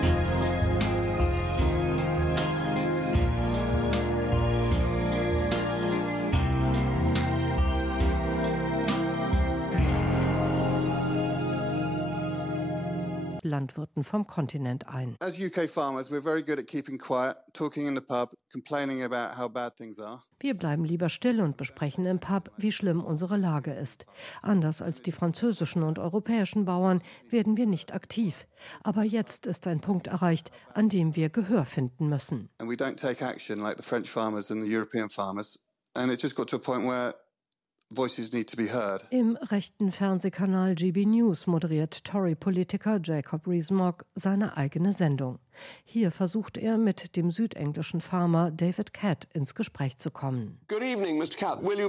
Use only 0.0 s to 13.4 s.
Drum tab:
CC |----------------|----------------|----------------|x---------------|
TB |x-x-x---x-x-x-x-|x-x-x---x-x-x-x-|x-x-x---x-x-x-x-|----------------|
SD |----o-------o---|----o-------o---|----o-------o---|----------------|
FT |o--o--o-o--o----|o--o--o-o--o----|o--o--o-o-----o-|----------------|
BD |------o-o-------|o-------o-------|------o-o-----o-|o---------------|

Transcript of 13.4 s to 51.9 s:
Landwirten vom Kontinent ein. As UK farmers, we're very good at keeping quiet, talking in the pub, complaining about how bad things are. Wir bleiben lieber still und besprechen im Pub, wie schlimm unsere Lage ist. Anders als die französischen und europäischen Bauern werden wir nicht aktiv. Aber jetzt ist ein Punkt erreicht, an dem wir Gehör finden müssen. And we don't take action like the French farmers and the European farmers. And it just got to a point where im rechten Fernsehkanal GB News moderiert Tory-Politiker Jacob Rees-Mogg seine eigene Sendung. Hier versucht er mit dem südenglischen Farmer David Catt ins Gespräch zu kommen. Good evening, Mr. Catt. Will you